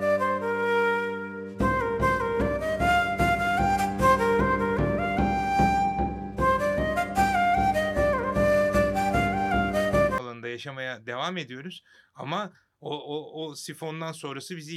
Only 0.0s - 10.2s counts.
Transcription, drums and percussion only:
0, 0, Header, 1, 2, 480
1, 0, Start_track
1, 0, Key_signature, -2, "minor"
1, 0, Tempo, 397614
1, 479, Time_signature, 3, 2, 24, 8
1, 12292, End_track
2, 0, Start_track
2, 0, Title_t, "Frame drum"
2, 1934, Note_on_c, 9, 64, 91
2, 2055, Note_off_c, 9, 64, 0
2, 2184, Note_on_c, 9, 64, 28
2, 2305, Note_off_c, 9, 64, 0
2, 2409, Note_on_c, 9, 64, 84
2, 2530, Note_off_c, 9, 64, 0
2, 2893, Note_on_c, 9, 64, 83
2, 3014, Note_off_c, 9, 64, 0
2, 3134, Note_on_c, 9, 64, 27
2, 3254, Note_off_c, 9, 64, 0
2, 3380, Note_on_c, 9, 64, 85
2, 3500, Note_off_c, 9, 64, 0
2, 3614, Note_on_c, 9, 64, 27
2, 3734, Note_off_c, 9, 64, 0
2, 3853, Note_on_c, 9, 64, 85
2, 3974, Note_off_c, 9, 64, 0
2, 4337, Note_on_c, 9, 64, 79
2, 4457, Note_off_c, 9, 64, 0
2, 4578, Note_on_c, 9, 64, 25
2, 4699, Note_off_c, 9, 64, 0
2, 4820, Note_on_c, 9, 64, 79
2, 4941, Note_off_c, 9, 64, 0
2, 5057, Note_on_c, 9, 64, 26
2, 5178, Note_off_c, 9, 64, 0
2, 5298, Note_on_c, 9, 64, 78
2, 5419, Note_off_c, 9, 64, 0
2, 5775, Note_on_c, 9, 64, 93
2, 5896, Note_off_c, 9, 64, 0
2, 6020, Note_on_c, 9, 64, 32
2, 6141, Note_off_c, 9, 64, 0
2, 6257, Note_on_c, 9, 64, 99
2, 6378, Note_off_c, 9, 64, 0
2, 6745, Note_on_c, 9, 64, 90
2, 6866, Note_off_c, 9, 64, 0
2, 6985, Note_on_c, 9, 64, 25
2, 7105, Note_off_c, 9, 64, 0
2, 7225, Note_on_c, 9, 64, 79
2, 7345, Note_off_c, 9, 64, 0
2, 7705, Note_on_c, 9, 64, 78
2, 7826, Note_off_c, 9, 64, 0
2, 7954, Note_on_c, 9, 64, 25
2, 8074, Note_off_c, 9, 64, 0
2, 8180, Note_on_c, 9, 64, 76
2, 8301, Note_off_c, 9, 64, 0
2, 8662, Note_on_c, 9, 64, 77
2, 8782, Note_off_c, 9, 64, 0
2, 8911, Note_on_c, 9, 64, 23
2, 9031, Note_off_c, 9, 64, 0
2, 9137, Note_on_c, 9, 64, 75
2, 9258, Note_off_c, 9, 64, 0
2, 9393, Note_on_c, 9, 64, 23
2, 9513, Note_off_c, 9, 64, 0
2, 9615, Note_on_c, 9, 64, 77
2, 9735, Note_off_c, 9, 64, 0
2, 10088, Note_on_c, 9, 64, 78
2, 10209, Note_off_c, 9, 64, 0
2, 10321, Note_on_c, 9, 64, 25
2, 10441, Note_off_c, 9, 64, 0
2, 10553, Note_on_c, 9, 64, 87
2, 10674, Note_off_c, 9, 64, 0
2, 10800, Note_on_c, 9, 64, 27
2, 10921, Note_off_c, 9, 64, 0
2, 11037, Note_on_c, 9, 64, 79
2, 11158, Note_off_c, 9, 64, 0
2, 11513, Note_on_c, 9, 64, 77
2, 11634, Note_off_c, 9, 64, 0
2, 11753, Note_on_c, 9, 64, 25
2, 11874, Note_off_c, 9, 64, 0
2, 11988, Note_on_c, 9, 64, 79
2, 12109, Note_off_c, 9, 64, 0
2, 12226, Note_on_c, 9, 64, 25
2, 12292, Note_off_c, 9, 64, 0
2, 12292, End_track
0, 0, End_of_file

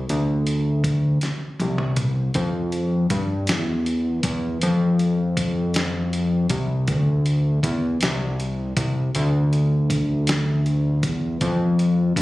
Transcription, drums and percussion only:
0, 0, Header, 1, 2, 480
1, 0, Start_track
1, 0, Key_signature, -1, "minor"
1, 0, Tempo, 754717
1, 56, Time_signature, 6, 3, 24, 8
1, 7766, End_track
2, 0, Start_track
2, 0, Title_t, "Drums"
2, 60, Note_on_c, 9, 42, 65
2, 123, Note_off_c, 9, 42, 0
2, 296, Note_on_c, 9, 42, 50
2, 360, Note_off_c, 9, 42, 0
2, 533, Note_on_c, 9, 36, 86
2, 537, Note_on_c, 9, 42, 78
2, 597, Note_off_c, 9, 36, 0
2, 600, Note_off_c, 9, 42, 0
2, 771, Note_on_c, 9, 42, 74
2, 782, Note_on_c, 9, 38, 59
2, 835, Note_off_c, 9, 42, 0
2, 846, Note_off_c, 9, 38, 0
2, 1015, Note_on_c, 9, 48, 68
2, 1018, Note_on_c, 9, 42, 47
2, 1079, Note_off_c, 9, 48, 0
2, 1082, Note_off_c, 9, 42, 0
2, 1134, Note_on_c, 9, 47, 70
2, 1197, Note_off_c, 9, 47, 0
2, 1249, Note_on_c, 9, 42, 79
2, 1251, Note_on_c, 9, 45, 99
2, 1313, Note_off_c, 9, 42, 0
2, 1315, Note_off_c, 9, 45, 0
2, 1490, Note_on_c, 9, 42, 67
2, 1495, Note_on_c, 9, 36, 108
2, 1554, Note_off_c, 9, 42, 0
2, 1558, Note_off_c, 9, 36, 0
2, 1732, Note_on_c, 9, 42, 51
2, 1795, Note_off_c, 9, 42, 0
2, 1972, Note_on_c, 9, 42, 81
2, 1973, Note_on_c, 9, 36, 92
2, 2036, Note_off_c, 9, 42, 0
2, 2037, Note_off_c, 9, 36, 0
2, 2208, Note_on_c, 9, 42, 80
2, 2221, Note_on_c, 9, 38, 118
2, 2271, Note_off_c, 9, 42, 0
2, 2284, Note_off_c, 9, 38, 0
2, 2457, Note_on_c, 9, 42, 47
2, 2520, Note_off_c, 9, 42, 0
2, 2691, Note_on_c, 9, 42, 85
2, 2693, Note_on_c, 9, 36, 105
2, 2755, Note_off_c, 9, 42, 0
2, 2757, Note_off_c, 9, 36, 0
2, 2935, Note_on_c, 9, 42, 71
2, 2999, Note_off_c, 9, 42, 0
2, 3176, Note_on_c, 9, 42, 50
2, 3240, Note_off_c, 9, 42, 0
2, 3414, Note_on_c, 9, 36, 95
2, 3416, Note_on_c, 9, 42, 84
2, 3478, Note_off_c, 9, 36, 0
2, 3480, Note_off_c, 9, 42, 0
2, 3652, Note_on_c, 9, 42, 76
2, 3665, Note_on_c, 9, 38, 109
2, 3715, Note_off_c, 9, 42, 0
2, 3728, Note_off_c, 9, 38, 0
2, 3899, Note_on_c, 9, 42, 49
2, 3962, Note_off_c, 9, 42, 0
2, 4131, Note_on_c, 9, 42, 90
2, 4134, Note_on_c, 9, 36, 107
2, 4195, Note_off_c, 9, 42, 0
2, 4197, Note_off_c, 9, 36, 0
2, 4373, Note_on_c, 9, 42, 77
2, 4375, Note_on_c, 9, 36, 116
2, 4436, Note_off_c, 9, 42, 0
2, 4439, Note_off_c, 9, 36, 0
2, 4615, Note_on_c, 9, 42, 54
2, 4679, Note_off_c, 9, 42, 0
2, 4854, Note_on_c, 9, 36, 103
2, 4856, Note_on_c, 9, 42, 86
2, 4917, Note_off_c, 9, 36, 0
2, 4920, Note_off_c, 9, 42, 0
2, 5092, Note_on_c, 9, 42, 76
2, 5105, Note_on_c, 9, 38, 111
2, 5155, Note_off_c, 9, 42, 0
2, 5169, Note_off_c, 9, 38, 0
2, 5340, Note_on_c, 9, 42, 51
2, 5404, Note_off_c, 9, 42, 0
2, 5575, Note_on_c, 9, 42, 86
2, 5576, Note_on_c, 9, 36, 108
2, 5639, Note_off_c, 9, 42, 0
2, 5640, Note_off_c, 9, 36, 0
2, 5817, Note_on_c, 9, 42, 74
2, 5881, Note_off_c, 9, 42, 0
2, 6059, Note_on_c, 9, 42, 51
2, 6123, Note_off_c, 9, 42, 0
2, 6296, Note_on_c, 9, 36, 98
2, 6298, Note_on_c, 9, 42, 84
2, 6359, Note_off_c, 9, 36, 0
2, 6362, Note_off_c, 9, 42, 0
2, 6533, Note_on_c, 9, 42, 77
2, 6546, Note_on_c, 9, 38, 119
2, 6596, Note_off_c, 9, 42, 0
2, 6609, Note_off_c, 9, 38, 0
2, 6780, Note_on_c, 9, 42, 45
2, 6843, Note_off_c, 9, 42, 0
2, 7015, Note_on_c, 9, 42, 89
2, 7016, Note_on_c, 9, 36, 107
2, 7079, Note_off_c, 9, 42, 0
2, 7080, Note_off_c, 9, 36, 0
2, 7256, Note_on_c, 9, 42, 67
2, 7258, Note_on_c, 9, 36, 114
2, 7320, Note_off_c, 9, 42, 0
2, 7322, Note_off_c, 9, 36, 0
2, 7499, Note_on_c, 9, 42, 52
2, 7563, Note_off_c, 9, 42, 0
2, 7735, Note_on_c, 9, 36, 94
2, 7739, Note_on_c, 9, 42, 90
2, 7766, Note_off_c, 9, 36, 0
2, 7766, Note_off_c, 9, 42, 0
2, 7766, End_track
0, 0, End_of_file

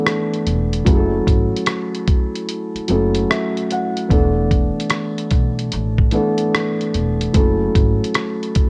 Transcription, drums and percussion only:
0, 0, Header, 1, 2, 480
1, 0, Start_track
1, 0, Key_signature, 3, "minor"
1, 0, Tempo, 810811
1, 511, Time_signature, 4, 2, 24, 8
1, 5144, End_track
2, 0, Start_track
2, 0, Title_t, "Drums"
2, 38, Note_on_c, 9, 37, 104
2, 45, Note_on_c, 9, 42, 65
2, 97, Note_off_c, 9, 37, 0
2, 104, Note_off_c, 9, 42, 0
2, 198, Note_on_c, 9, 42, 33
2, 257, Note_off_c, 9, 42, 0
2, 276, Note_on_c, 9, 42, 58
2, 335, Note_off_c, 9, 42, 0
2, 433, Note_on_c, 9, 42, 46
2, 492, Note_off_c, 9, 42, 0
2, 512, Note_on_c, 9, 36, 115
2, 513, Note_on_c, 9, 42, 91
2, 571, Note_off_c, 9, 36, 0
2, 572, Note_off_c, 9, 42, 0
2, 753, Note_on_c, 9, 36, 86
2, 756, Note_on_c, 9, 42, 61
2, 812, Note_off_c, 9, 36, 0
2, 815, Note_off_c, 9, 42, 0
2, 927, Note_on_c, 9, 42, 48
2, 985, Note_off_c, 9, 42, 0
2, 985, Note_on_c, 9, 42, 78
2, 990, Note_on_c, 9, 37, 122
2, 1044, Note_off_c, 9, 42, 0
2, 1049, Note_off_c, 9, 37, 0
2, 1153, Note_on_c, 9, 42, 34
2, 1212, Note_off_c, 9, 42, 0
2, 1229, Note_on_c, 9, 36, 97
2, 1229, Note_on_c, 9, 42, 67
2, 1288, Note_off_c, 9, 42, 0
2, 1289, Note_off_c, 9, 36, 0
2, 1394, Note_on_c, 9, 42, 42
2, 1453, Note_off_c, 9, 42, 0
2, 1472, Note_on_c, 9, 42, 84
2, 1531, Note_off_c, 9, 42, 0
2, 1633, Note_on_c, 9, 42, 34
2, 1692, Note_off_c, 9, 42, 0
2, 1706, Note_on_c, 9, 42, 65
2, 1765, Note_off_c, 9, 42, 0
2, 1863, Note_on_c, 9, 42, 45
2, 1922, Note_off_c, 9, 42, 0
2, 1959, Note_on_c, 9, 37, 115
2, 1966, Note_on_c, 9, 42, 65
2, 2018, Note_off_c, 9, 37, 0
2, 2025, Note_off_c, 9, 42, 0
2, 2115, Note_on_c, 9, 42, 32
2, 2174, Note_off_c, 9, 42, 0
2, 2195, Note_on_c, 9, 42, 54
2, 2254, Note_off_c, 9, 42, 0
2, 2350, Note_on_c, 9, 42, 49
2, 2409, Note_off_c, 9, 42, 0
2, 2430, Note_on_c, 9, 36, 108
2, 2433, Note_on_c, 9, 42, 84
2, 2489, Note_off_c, 9, 36, 0
2, 2492, Note_off_c, 9, 42, 0
2, 2670, Note_on_c, 9, 36, 84
2, 2672, Note_on_c, 9, 42, 59
2, 2729, Note_off_c, 9, 36, 0
2, 2731, Note_off_c, 9, 42, 0
2, 2841, Note_on_c, 9, 42, 45
2, 2899, Note_off_c, 9, 42, 0
2, 2899, Note_on_c, 9, 42, 85
2, 2904, Note_on_c, 9, 37, 117
2, 2959, Note_off_c, 9, 42, 0
2, 2963, Note_off_c, 9, 37, 0
2, 3067, Note_on_c, 9, 42, 35
2, 3126, Note_off_c, 9, 42, 0
2, 3141, Note_on_c, 9, 42, 67
2, 3146, Note_on_c, 9, 36, 95
2, 3200, Note_off_c, 9, 42, 0
2, 3205, Note_off_c, 9, 36, 0
2, 3308, Note_on_c, 9, 42, 41
2, 3368, Note_off_c, 9, 42, 0
2, 3386, Note_on_c, 9, 42, 82
2, 3445, Note_off_c, 9, 42, 0
2, 3542, Note_on_c, 9, 36, 81
2, 3602, Note_off_c, 9, 36, 0
2, 3619, Note_on_c, 9, 42, 64
2, 3678, Note_off_c, 9, 42, 0
2, 3776, Note_on_c, 9, 42, 45
2, 3835, Note_off_c, 9, 42, 0
2, 3875, Note_on_c, 9, 37, 111
2, 3882, Note_on_c, 9, 42, 66
2, 3934, Note_off_c, 9, 37, 0
2, 3941, Note_off_c, 9, 42, 0
2, 4031, Note_on_c, 9, 42, 35
2, 4090, Note_off_c, 9, 42, 0
2, 4111, Note_on_c, 9, 42, 55
2, 4170, Note_off_c, 9, 42, 0
2, 4268, Note_on_c, 9, 42, 47
2, 4328, Note_off_c, 9, 42, 0
2, 4347, Note_on_c, 9, 42, 89
2, 4348, Note_on_c, 9, 36, 106
2, 4406, Note_off_c, 9, 42, 0
2, 4407, Note_off_c, 9, 36, 0
2, 4589, Note_on_c, 9, 36, 85
2, 4591, Note_on_c, 9, 42, 60
2, 4649, Note_off_c, 9, 36, 0
2, 4650, Note_off_c, 9, 42, 0
2, 4760, Note_on_c, 9, 42, 47
2, 4819, Note_off_c, 9, 42, 0
2, 4821, Note_on_c, 9, 42, 82
2, 4826, Note_on_c, 9, 37, 123
2, 4880, Note_off_c, 9, 42, 0
2, 4885, Note_off_c, 9, 37, 0
2, 4989, Note_on_c, 9, 42, 34
2, 5048, Note_off_c, 9, 42, 0
2, 5062, Note_on_c, 9, 42, 69
2, 5067, Note_on_c, 9, 36, 96
2, 5121, Note_off_c, 9, 42, 0
2, 5126, Note_off_c, 9, 36, 0
2, 5144, End_track
0, 0, End_of_file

